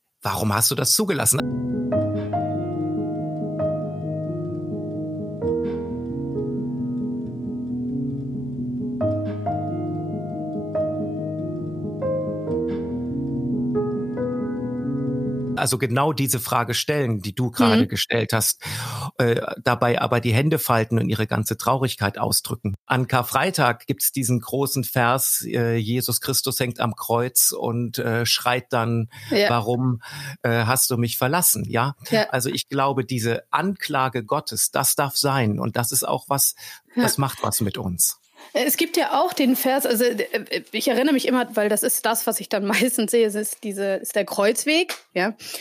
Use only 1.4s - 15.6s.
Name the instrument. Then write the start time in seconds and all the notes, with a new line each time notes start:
upright piano
Already playing: B2 C#3 G#3 B4
1.50 B2
1.73 G#3
1.92 G#2 D#5
2.14 G#3
2.33 D#3 F5
2.55 F3
2.76 D#3
2.97 G#3
3.19 D#3
3.41 G#3
3.59 D#3 D#5
3.82 G#3
4.02 D#3
4.27 F3
4.49 D#3
4.71 G#3
4.94 D#3
5.19 G#3
5.42 E2 A#4
5.65 G#3
5.90 B2
6.10 C#3
6.35 B2 G#4
6.57 G#3
6.78 B2
7.00 G#3
7.25 B2
7.46 G#3
7.70 B2
7.90 C#3
8.11 B2
8.34 G#3
8.58 B2
8.80 G#3
9.01 G#2 D#5
9.27 G#3
9.46 D#3 F5
9.69 F3
9.91 D#3
10.12 G#3
10.33 D#3
10.55 G#3
10.75 D#3 D#5
11.00 G#3
11.18 D#3
11.39 F3
11.59 D#3
11.83 G#3
12.02 D#3 C5
12.27 G#3
12.47 E2 A#4
12.70 G#3
12.91 B2
13.10 C#3
13.33 B2
13.52 G#3
13.75 B2 G#4
13.96 G#3
14.17 B2 B4
14.40 G#3
14.60 B2
14.83 C#3
15.05 B2
15.25 G#3
15.48 B2